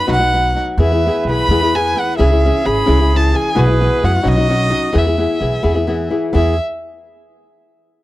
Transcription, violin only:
0, 0, Header, 1, 2, 480
1, 0, Start_track
1, 0, Key_signature, 4, "major"
1, 0, Tempo, 462606
1, 804, Time_signature, 6, 3, 24, 8
1, 8337, End_track
2, 0, Start_track
2, 0, Title_t, "Violin"
2, 0, Program_c, 0, 40
2, 126, Note_on_c, 0, 78, 116
2, 617, Note_off_c, 0, 78, 0
2, 840, Note_on_c, 0, 76, 93
2, 1282, Note_off_c, 0, 76, 0
2, 1348, Note_on_c, 0, 83, 113
2, 1820, Note_on_c, 0, 80, 108
2, 1835, Note_off_c, 0, 83, 0
2, 2069, Note_on_c, 0, 78, 94
2, 2084, Note_off_c, 0, 80, 0
2, 2255, Note_off_c, 0, 78, 0
2, 2261, Note_on_c, 0, 76, 89
2, 2758, Note_on_c, 0, 83, 102
2, 2774, Note_off_c, 0, 76, 0
2, 3283, Note_on_c, 0, 81, 89
2, 3299, Note_off_c, 0, 83, 0
2, 3480, Note_on_c, 0, 80, 94
2, 3495, Note_off_c, 0, 81, 0
2, 3720, Note_on_c, 0, 71, 107
2, 3736, Note_off_c, 0, 80, 0
2, 4202, Note_on_c, 0, 78, 99
2, 4218, Note_off_c, 0, 71, 0
2, 4441, Note_on_c, 0, 75, 112
2, 4457, Note_off_c, 0, 78, 0
2, 5166, Note_on_c, 0, 76, 82
2, 5182, Note_off_c, 0, 75, 0
2, 6364, Note_off_c, 0, 76, 0
2, 6588, Note_on_c, 0, 76, 83
2, 6824, Note_off_c, 0, 76, 0
2, 8337, End_track
0, 0, End_of_file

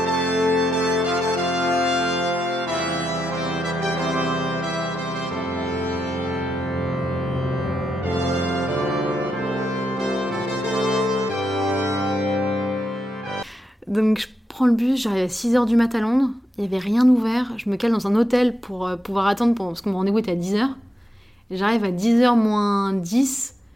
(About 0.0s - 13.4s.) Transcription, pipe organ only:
0, 0, Header, 1, 2, 480
1, 0, Start_track
1, 0, Key_signature, -1, "major"
1, 0, Tempo, 648649
1, 53, Time_signature, 4, 2, 24, 8
1, 2934, Tempo, 677966
1, 5814, Tempo, 651466
1, 9789, End_track
2, 0, Start_track
2, 0, Title_t, "Pipe organ"
2, 0, Program_c, 0, 19
2, 0, Note_on_c, 0, 48, 88
2, 0, Note_on_c, 0, 57, 94
2, 0, Note_on_c, 0, 60, 90
2, 0, Note_on_c, 0, 67, 89
2, 1945, Note_off_c, 0, 67, 0
2, 1959, Note_off_c, 0, 60, 0
2, 1964, Note_off_c, 0, 48, 0
2, 1974, Note_off_c, 0, 57, 0
2, 1974, Note_on_c, 0, 60, 94
2, 1979, Note_on_c, 0, 48, 86
2, 1979, Note_on_c, 0, 55, 97
2, 1980, Note_on_c, 0, 67, 93
2, 5784, Note_off_c, 0, 60, 0
2, 5787, Note_off_c, 0, 48, 0
2, 5787, Note_off_c, 0, 67, 0
2, 5803, Note_off_c, 0, 55, 0
2, 5813, Note_on_c, 0, 69, 76
2, 5814, Note_on_c, 0, 60, 77
2, 5817, Note_on_c, 0, 55, 80
2, 5818, Note_on_c, 0, 48, 81
2, 9624, Note_off_c, 0, 60, 0
2, 9624, Note_off_c, 0, 69, 0
2, 9626, Note_off_c, 0, 48, 0
2, 9626, Note_off_c, 0, 55, 0
2, 9652, Note_on_c, 0, 55, 91
2, 9653, Note_on_c, 0, 67, 86
2, 9654, Note_on_c, 0, 59, 81
2, 9658, Note_on_c, 0, 50, 88
2, 9789, Note_off_c, 0, 50, 0
2, 9789, Note_off_c, 0, 55, 0
2, 9789, Note_off_c, 0, 59, 0
2, 9789, Note_off_c, 0, 67, 0
2, 9789, End_track
0, 0, End_of_file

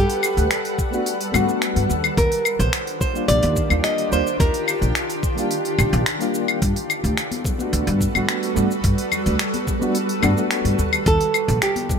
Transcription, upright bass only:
0, 0, Header, 1, 2, 480
1, 0, Start_track
1, 0, Key_signature, 1, "major"
1, 0, Tempo, 555556
1, 1877, Time_signature, 4, 2, 24, 8
1, 10354, End_track
2, 0, Start_track
2, 0, Title_t, "Upright bass"
2, 0, Program_c, 0, 32
2, 319, Note_on_c, 0, 38, 89
2, 391, Note_off_c, 0, 38, 0
2, 1156, Note_on_c, 0, 43, 98
2, 1231, Note_off_c, 0, 43, 0
2, 1522, Note_on_c, 0, 43, 77
2, 1592, Note_off_c, 0, 43, 0
2, 1638, Note_on_c, 0, 39, 82
2, 1786, Note_off_c, 0, 39, 0
2, 1878, Note_on_c, 0, 39, 102
2, 1952, Note_off_c, 0, 39, 0
2, 2240, Note_on_c, 0, 34, 93
2, 2311, Note_off_c, 0, 34, 0
2, 2837, Note_on_c, 0, 34, 106
2, 2912, Note_off_c, 0, 34, 0
2, 2962, Note_on_c, 0, 39, 103
2, 3104, Note_off_c, 0, 39, 0
2, 3200, Note_on_c, 0, 39, 83
2, 3271, Note_off_c, 0, 39, 0
2, 3557, Note_on_c, 0, 39, 79
2, 3632, Note_off_c, 0, 39, 0
2, 3800, Note_on_c, 0, 39, 101
2, 3873, Note_off_c, 0, 39, 0
2, 4160, Note_on_c, 0, 34, 85
2, 4231, Note_off_c, 0, 34, 0
2, 4998, Note_on_c, 0, 34, 99
2, 5072, Note_off_c, 0, 34, 0
2, 5122, Note_on_c, 0, 34, 102
2, 5192, Note_off_c, 0, 34, 0
2, 5720, Note_on_c, 0, 43, 100
2, 5793, Note_off_c, 0, 43, 0
2, 6080, Note_on_c, 0, 38, 89
2, 6151, Note_off_c, 0, 38, 0
2, 6676, Note_on_c, 0, 38, 102
2, 6751, Note_off_c, 0, 38, 0
2, 6800, Note_on_c, 0, 43, 100
2, 6944, Note_off_c, 0, 43, 0
2, 7042, Note_on_c, 0, 43, 79
2, 7112, Note_off_c, 0, 43, 0
2, 7397, Note_on_c, 0, 43, 80
2, 7472, Note_off_c, 0, 43, 0
2, 7638, Note_on_c, 0, 43, 99
2, 7712, Note_off_c, 0, 43, 0
2, 8001, Note_on_c, 0, 38, 88
2, 8072, Note_off_c, 0, 38, 0
2, 8838, Note_on_c, 0, 43, 100
2, 8912, Note_off_c, 0, 43, 0
2, 9199, Note_on_c, 0, 43, 80
2, 9270, Note_off_c, 0, 43, 0
2, 9317, Note_on_c, 0, 39, 75
2, 9465, Note_off_c, 0, 39, 0
2, 9557, Note_on_c, 0, 39, 106
2, 9632, Note_off_c, 0, 39, 0
2, 9921, Note_on_c, 0, 34, 99
2, 9992, Note_off_c, 0, 34, 0
2, 10354, End_track
0, 0, End_of_file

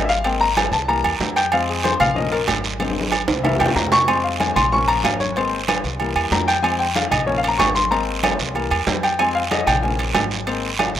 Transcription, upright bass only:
0, 0, Header, 1, 2, 480
1, 0, Start_track
1, 0, Key_signature, -4, "minor"
1, 0, Tempo, 319659
1, 375, Time_signature, 4, 2, 24, 8
1, 16509, End_track
2, 0, Start_track
2, 0, Title_t, "Upright bass"
2, 0, Program_c, 0, 32
2, 0, Note_on_c, 0, 32, 88
2, 1005, Note_off_c, 0, 32, 0
2, 1076, Note_on_c, 0, 36, 106
2, 1531, Note_off_c, 0, 36, 0
2, 1566, Note_on_c, 0, 40, 83
2, 1793, Note_off_c, 0, 40, 0
2, 1799, Note_on_c, 0, 41, 94
2, 2922, Note_off_c, 0, 41, 0
2, 3002, Note_on_c, 0, 34, 91
2, 3677, Note_off_c, 0, 34, 0
2, 3726, Note_on_c, 0, 32, 93
2, 4845, Note_off_c, 0, 32, 0
2, 4924, Note_on_c, 0, 36, 89
2, 5374, Note_off_c, 0, 36, 0
2, 5408, Note_on_c, 0, 40, 70
2, 5634, Note_off_c, 0, 40, 0
2, 5642, Note_on_c, 0, 41, 97
2, 6763, Note_off_c, 0, 41, 0
2, 6849, Note_on_c, 0, 34, 100
2, 7520, Note_off_c, 0, 34, 0
2, 7563, Note_on_c, 0, 32, 88
2, 8682, Note_off_c, 0, 32, 0
2, 8767, Note_on_c, 0, 36, 95
2, 9215, Note_off_c, 0, 36, 0
2, 9241, Note_on_c, 0, 40, 75
2, 9469, Note_off_c, 0, 40, 0
2, 9481, Note_on_c, 0, 41, 91
2, 10601, Note_off_c, 0, 41, 0
2, 10683, Note_on_c, 0, 34, 101
2, 11355, Note_off_c, 0, 34, 0
2, 11401, Note_on_c, 0, 32, 86
2, 12521, Note_off_c, 0, 32, 0
2, 12607, Note_on_c, 0, 36, 97
2, 13054, Note_off_c, 0, 36, 0
2, 13080, Note_on_c, 0, 40, 75
2, 13308, Note_off_c, 0, 40, 0
2, 13319, Note_on_c, 0, 41, 92
2, 14441, Note_off_c, 0, 41, 0
2, 14519, Note_on_c, 0, 34, 88
2, 15195, Note_off_c, 0, 34, 0
2, 15239, Note_on_c, 0, 32, 93
2, 16364, Note_off_c, 0, 32, 0
2, 16439, Note_on_c, 0, 36, 97
2, 16509, Note_off_c, 0, 36, 0
2, 16509, End_track
0, 0, End_of_file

